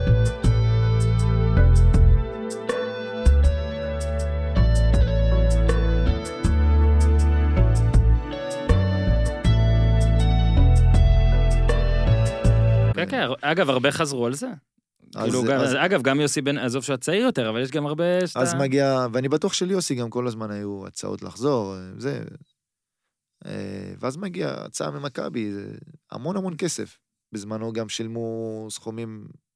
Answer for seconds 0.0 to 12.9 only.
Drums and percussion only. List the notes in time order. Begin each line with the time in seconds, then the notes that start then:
0.26 cabasa
0.44 cabasa
1.01 cabasa
1.19 cabasa
1.76 cabasa
1.94 kick, cabasa
2.51 cabasa
2.69 cross-stick, cabasa
3.26 cabasa
3.44 cabasa
4.01 cabasa
4.19 cabasa
4.76 cabasa
4.94 kick, cabasa
5.51 cabasa
5.69 cross-stick, cabasa
6.25 cabasa
6.44 cabasa
7.01 cabasa
7.19 cabasa
7.76 cabasa
7.94 kick, cabasa
8.51 cabasa
8.69 cross-stick, cabasa
9.26 cabasa
9.44 cabasa
10.01 cabasa
10.19 cabasa
10.76 cabasa
10.94 kick, cabasa
11.51 cabasa
11.69 cross-stick, cabasa
12.26 cabasa
12.45 cabasa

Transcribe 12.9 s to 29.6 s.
כן, כן, אגב, הרבה חזרו על זה. אז- כאילו, גם- אז- אגב, גם יוסי בן, עזוב שהוא הצעיר יותר, אבל יש גם הרבה שאתה... אז מגיע, ואני בטוח שליוסי גם כל הזמן היו הצעות לחזור, אה, זה. אה, ואז מגיע הצעה ממכבי, המון המון כסף. בזמנו גם שילמו סכומים,